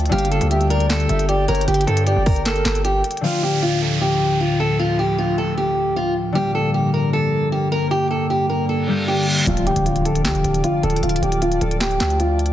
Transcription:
Already playing: F3 A3
0.06 D3, closed hi-hat
0.11 G1 G3 A#3 G4 D5 F5 G5, closed hi-hat
0.18 closed hi-hat
0.25 closed hi-hat
0.31 A4, closed hi-hat
0.41 D2, closed hi-hat
0.51 G4 E5, closed hi-hat
0.61 closed hi-hat
0.70 A#4 D5, closed hi-hat
0.80 closed hi-hat
0.90 A4, snare, clap, closed hi-hat
1.00 closed hi-hat
1.09 G1 E5, closed hi-hat
1.19 closed hi-hat
1.29 G4 D5, closed hi-hat
1.48 G1 A#4 C#5, closed hi-hat
1.55 closed hi-hat
1.61 closed hi-hat
1.68 G1 G4, closed hi-hat
1.74 closed hi-hat
1.81 closed hi-hat
1.87 G2 A4, closed hi-hat
1.97 closed hi-hat
2.07 G4 D5, closed hi-hat
2.16 G1
2.26 A#4, kick, open hi-hat
2.36 closed hi-hat
2.45 A4 A#4, snare, clap, closed hi-hat
2.56 closed hi-hat
2.65 G1, snare, clap, closed hi-hat
2.75 closed hi-hat
2.85 G4, closed hi-hat
3.04 closed hi-hat
3.11 closed hi-hat
3.17 D3, closed hi-hat
3.23 D2 A2 F3 A3 F4, downlifter
3.43 G4
3.62 F4
3.82 A4
4.01 G4
4.40 F4
4.60 A4
4.79 F4
4.99 G4
5.18 F4
5.38 A4
5.58 G4
5.96 F4
6.32 G2 D3 G3 A#3 G4
6.38 G4
6.55 A4
6.74 G4
6.94 A#4
7.13 A4
7.52 G4
7.72 A#4
7.91 G4
8.11 A4
8.30 G4
8.49 A#4
8.69 A4, reverse cymbal
8.87 D3 G3 A#3 G4
9.08 G4
9.44 D1 D3 F3 A3 F4 D5 A5, closed hi-hat, impact
9.50 F4
9.57 closed hi-hat
9.67 G4, closed hi-hat
9.76 D1, closed hi-hat
9.86 F4, closed hi-hat
9.96 closed hi-hat
10.05 A4, closed hi-hat
10.15 closed hi-hat
10.25 D2 G4, snare, clap, closed hi-hat
10.35 D1, closed hi-hat
10.44 D1, closed hi-hat
10.54 closed hi-hat
10.64 F4, closed hi-hat
10.83 D1 A4, closed hi-hat
10.90 closed hi-hat
10.96 closed hi-hat
11.03 D1 F4, closed hi-hat
11.09 closed hi-hat
11.16 closed hi-hat
11.22 D1 G4, closed hi-hat
11.32 closed hi-hat
11.42 F4, closed hi-hat
11.52 closed hi-hat
11.61 D1 A4, closed hi-hat
11.71 closed hi-hat
11.80 G4, snare, clap, closed hi-hat
11.91 closed hi-hat
12.00 D2, snare, clap, closed hi-hat
12.10 closed hi-hat
12.20 F4, closed hi-hat
12.39 closed hi-hat
12.46 closed hi-hat

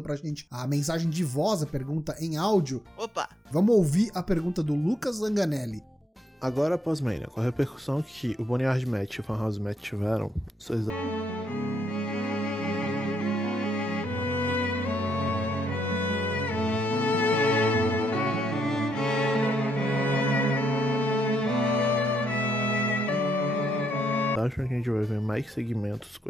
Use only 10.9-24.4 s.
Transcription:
Already playing: F#2 C#4 A4
11.06 A3
11.28 F#3
11.47 G#2 C#3 B3 G#4
11.70 F3
11.91 G#3 C#4
12.15 B3
12.36 G#3
12.58 F3
12.81 C#3
13.02 F3
13.21 G#3 C#4 F4
13.44 B3
13.63 G#3 G#4
13.85 F3
14.04 F#2 A2 B3 B4
14.27 C#3
14.47 F#3
14.67 A3
14.86 F#3 A3 C#5
15.07 C#3
15.28 A2
15.47 C#3
15.69 F#3 B4
15.90 A3
16.09 F#3 G#3
16.30 C#3
16.50 F#2 A2 A3 A4
16.72 A2
16.90 C#3 B3
17.13 F#3
17.31 C#3 C#4
17.54 A2
17.71 F#2 B3
17.94 A2
18.12 C#3 C#4 F#4
18.33 F#3
18.52 C#3 D4
18.75 A2
18.94 C#3 A3 C#4 A4
19.35 A3
19.43 B4
19.51 A4
19.59 G#4
19.68 A4
19.75 F#3 G#3 B4
20.16 G#3 A3
20.57 A3 B3 A4
21.02 A3
21.46 B2 B3 D5
21.88 A3
22.29 G#3 E5
23.08 D3 F#3 D5
23.50 G#3
23.91 C#3 A3 C#5

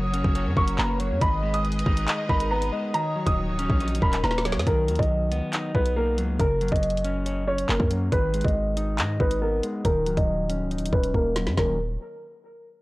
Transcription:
Already playing: F#1 C#3 F#3 F#4 A#4 C#5 D#6
0.14 C#4, closed hi-hat
0.24 F#1, kick
0.35 C#5, closed hi-hat
0.46 F#2
0.57 F#1 C#4 A#4 C#6, kick
0.68 closed hi-hat
0.78 F#1 A#3 B4 A#5, clap
1.00 F#3 C#5, closed hi-hat
1.11 F#2
1.21 G#1 D#3 G#3 G#4 B4 D#5 B5, kick, closed hi-hat
1.43 G#3
1.54 D#6, closed hi-hat
1.65 closed hi-hat
1.72 closed hi-hat
1.79 closed hi-hat
1.86 G#1 D#4, kick
1.97 closed hi-hat
2.08 D#5, clap, closed hi-hat
2.29 G#1 D#4 A#4 B5, kick
2.40 closed hi-hat
2.51 B3 B4 A#5
2.62 closed hi-hat
2.72 G#3 D#5
2.94 D#3 D#4 F#4 C#5 D#5 A#5, closed hi-hat
3.16 F#3
3.26 D#1 D#6, kick, closed hi-hat
3.48 C#1
3.59 D#1 C#4, closed hi-hat
3.70 A#1, kick
3.80 D#4, closed hi-hat
3.88 closed hi-hat
3.95 closed hi-hat
4.02 D#1 C#4 A#4 B5, kick
4.13 clap, closed hi-hat
4.24 D#1 A#3 B4 A#5, snare
4.31 snare
4.38 snare
4.45 F#3 C#5, snare, closed hi-hat
4.52 F#2, snare
4.59 snare
4.67 B1 D#3 A#4, kick, closed hi-hat
4.88 D#2 F#3, closed hi-hat
4.96 B1 D#5, kick, closed hi-hat
5.03 closed hi-hat
5.31 C#2 B3, closed hi-hat
5.53 D#4, clap, closed hi-hat
5.75 B1 B3 B4, kick
5.86 closed hi-hat
5.96 A#3 A#4
6.18 C#2 F#3, closed hi-hat
6.39 F#1 C#3 A#4, kick, closed hi-hat
6.61 F#3, closed hi-hat
6.68 F#1 D#5, kick, closed hi-hat
6.76 closed hi-hat
6.83 closed hi-hat
6.90 closed hi-hat
6.97 closed hi-hat
7.04 C#4, closed hi-hat
7.26 C#5, closed hi-hat
7.47 C#4 C#5
7.58 closed hi-hat
7.69 F#1 A#3 A#4, clap
7.80 F#2, kick
7.91 F#3, closed hi-hat
8.12 G#1 D#3 B4, kick, closed hi-hat
8.34 G#3, closed hi-hat
8.41 G#1 D#5, kick, closed hi-hat
8.48 closed hi-hat
8.77 D#4, closed hi-hat
8.98 G#2 D#5, clap, closed hi-hat
9.20 G#1 D#4 B4, kick
9.31 closed hi-hat
9.42 B3 A#4
9.63 G#3, closed hi-hat
9.85 D#1 D#3 A#4, kick, closed hi-hat
10.06 C#1 F#3, closed hi-hat
10.17 D#1 D#5, kick, closed hi-hat
10.50 C#4, closed hi-hat
10.60 C#1
10.71 D#4, closed hi-hat
10.76 D#1, closed hi-hat
10.86 closed hi-hat
10.93 D#1 C#4 B4, kick
11.03 closed hi-hat
11.14 D#1 A#3 A#4, kick
11.36 F#3, snare, closed hi-hat
11.47 F#2, snare
11.57 D#1 D#3 F#3 A#3 C#4 A#4, kick, snare

